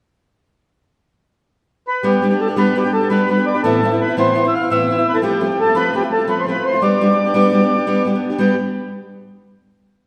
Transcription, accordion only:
1.88 B4
2.04 G4
2.40 A4
2.58 B4
2.78 G4
2.93 A4
3.11 B4
3.31 B4
3.47 D5
3.54 B4
3.63 A4
4.01 B4
4.20 C5
4.48 E5
4.55 F5
4.71 E5
5.09 B4
5.15 A4
5.23 G4
5.60 A4
5.76 B4
5.96 G4
6.12 A4
6.30 B4
6.40 C5
6.49 B4
6.66 C5
6.82 D5
8.39 G5

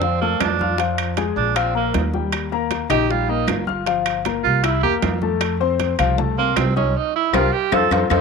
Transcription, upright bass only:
Already playing: F2
0.40 F2
1.36 A#1
1.94 D#2
2.90 A#1
3.48 G1
4.45 C2
4.83 E2
5.03 F2
5.99 C2
6.57 C2
7.33 C2
7.72 F2
7.91 F2
8.11 F2

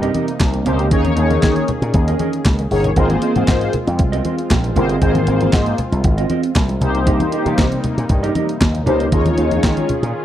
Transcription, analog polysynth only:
0.66 A#3 D#4 G4 C5
0.92 A#3 D#4 G#4 C#5
2.71 A#3 D#4 G#4 C#5
2.96 A#3 F4 G#4 C5
4.76 A#3 F4 G#4 C5
5.01 A#3 F4 G#4 C5
6.81 A#3 D#4 G4 C5
8.86 A#3 D#4 G4 C5
9.12 G#3 D#4 F4 C#5

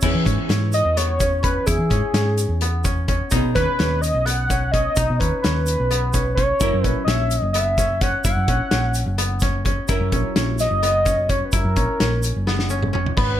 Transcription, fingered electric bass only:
0.03 E2
0.15 E3
0.26 G#2
0.49 G#2
0.85 E2
1.68 E2
1.78 E3
1.91 G#2
2.14 G#2
2.49 E2
3.32 B1
3.43 B2
3.56 D#2
3.80 D#2
4.14 B1
4.97 B1
5.10 B2
5.21 D#2
5.45 D#2
5.80 B1
6.61 F#1
6.73 F#2
6.84 A#1
7.07 A#1
7.42 F#1
8.25 F#1
8.37 F#2
8.48 A#1
8.72 A#1
9.06 F#1
9.89 F#1
10.00 F#2
10.13 A#1
10.36 A#1
10.71 F#1
11.53 F#1
11.65 F#2
11.76 A#1
12.00 A#1
12.36 F#1
13.18 G#1

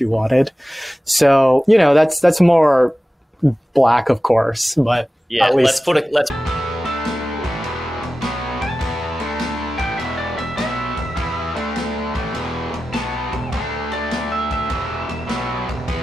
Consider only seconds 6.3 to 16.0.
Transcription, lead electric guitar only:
Already playing: A4
6.47 A4
6.85 A4
8.62 A5
9.78 G5
9.98 E5
10.18 D5
10.38 E5
10.57 E5
12.94 A5
13.52 E5
13.93 D5
14.32 E5
14.53 E5

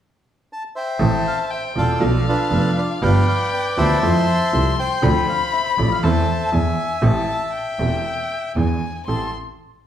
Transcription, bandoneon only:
0.53 A5
0.76 C5 E5 G5
1.27 F5
1.53 E5
1.77 F4 A4 D5
2.28 D4 F4 B4
2.78 D5
3.02 B4 D5 F5
3.28 F5
3.54 G5
3.78 C5 E5 A5
4.54 A5
4.79 C5 G5
5.29 F5
5.53 E5
5.78 D5
5.92 F5
6.04 A4 C5 E5
9.09 A5

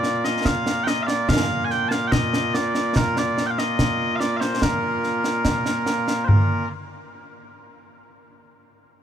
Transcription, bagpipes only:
Already playing: A#2 A#3 F4 D5
0.25 D#5
0.46 F5
0.84 D#5 G5
1.03 F5
1.07 D5
1.29 F5
1.65 G#5
1.71 G5
1.88 F5 A5
2.07 G5
2.12 D#5
2.55 D5
2.96 A#4
3.18 D5
3.46 G5
3.50 F5
3.59 D#5
4.16 F5
4.20 D5
4.37 C5 F5
4.63 A#4
6.25 A#4 C5

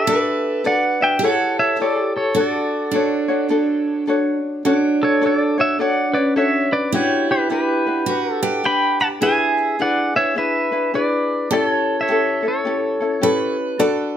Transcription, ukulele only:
0.07 D4 F#4 A4 D5
0.64 D4 F#4 A4 D5
1.01 D4 F#4 D5
1.23 E4 G4 A4 C#5
1.80 E4 G4 A4 C#5
2.35 D4 F#4 A4
2.94 D4 F#4 A4 C#5
3.28 D4 F#4 C#5
3.50 D4 F#4 A4
4.07 D4 F#4 A4 C#5
4.65 D4 F#4 A4 C#5
5.21 D4 F#4 A4 C#5
5.58 D4 F#4 C#5
5.79 D4 F#4 A4 C#5
6.15 D4 F#4 C#5
6.36 D4 F#4 A4 C#5
6.93 D4 F#4 G4 B4
7.50 D4 F#4 G4 B4
7.87 D4 F#4 B4
8.08 D4 F#4 G4 B4
8.42 D4 F#4 B4
8.64 D4 G4 B4
9.21 D4 E4 G#4 B4
9.80 D4 E4 G#4 B4
10.15 D4 E4 B4
10.36 D4 E4 G#4 B4
10.72 D4 E4 B4
10.94 D4 E4 G#4 B4
11.51 C#4 E4 G4 A4
12.09 C#4 E4 G4 A4
12.43 C#4 E4 A4
12.65 C#4 E4 G4 A4
13.00 C#4 E4 A4
13.21 C#4 E4 G4 A4
13.79 D4 F#4 A4 D5

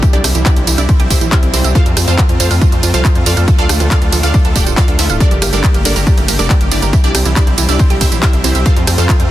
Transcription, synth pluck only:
0.02 G4
0.13 D4 E4 G4 D5
0.24 G4
0.35 G4
0.45 D4 E4 G4 D5
0.56 G4
0.67 G4
0.78 D4 E4 G4 D5
0.89 G4
1.00 G4
1.10 E4 G4 C5 E5
1.21 G4
1.32 E4 G4 C5 E5
1.43 G4
1.54 C4 E4 G4 C5
1.65 G4
1.75 F4 A4 C5 F5
1.86 F4
1.97 F4
2.08 F4 A4 C5 F5
2.29 F4
2.40 F4 A4 C5 F5
2.51 F4
2.62 F4
2.83 F4
2.94 F4 A4 C5 F5
3.05 F4
3.16 F4
3.26 F4 A4 D5 F5
3.37 A4
3.48 A4
3.59 F4 A4 D5 F5
3.69 A4
3.80 A4
3.91 F4 A4 D5 F5
4.02 A4
4.12 A4
4.23 F4 A4 D5 F5
4.34 A4
4.45 A4
4.56 G4 A4 D5 G5
4.67 A4
4.78 F4 A4 D5 F5
4.88 A4
4.99 E4 F4 A4 E5
5.10 A4
5.21 D4 A4 A#4 D5
5.32 G4
5.42 G4
5.53 D4 A4 A#4 D5
5.64 G4
5.75 G4
5.85 D4 A4 A#4 D5
5.96 G4
6.07 G4
6.28 G4
6.39 D4 A4 A#4 D5
6.50 G4
6.61 G4
6.72 D4 E4 G4 D5
6.82 G4
6.93 G4
7.04 D4 E4 G4 D5
7.15 G4
7.26 G4
7.36 D4 E4 G4 D5
7.47 G4
7.58 G4
7.69 D4 E4 G4 D5
7.80 G4
7.90 G4
8.01 E4 G4 C5 E5
8.12 G4
8.23 E4 G4 C5 E5
8.34 G4
8.44 C4 E4 G4 C5
8.55 G4
8.66 F4 A4 C5 F5
8.77 F4
8.87 F4
8.98 F4 A4 C5 F5
9.09 F4
9.20 F4

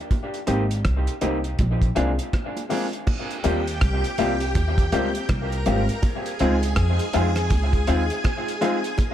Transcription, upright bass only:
0.48 G#1
0.85 C2
1.22 C2
1.59 A#1
1.97 C2
3.45 D#2
3.82 C2
4.18 C2
4.56 D#2
4.92 C#2
5.29 C2
5.67 G#1
6.41 C#2
6.78 F2
7.15 F2
7.51 C#2
7.89 D#2

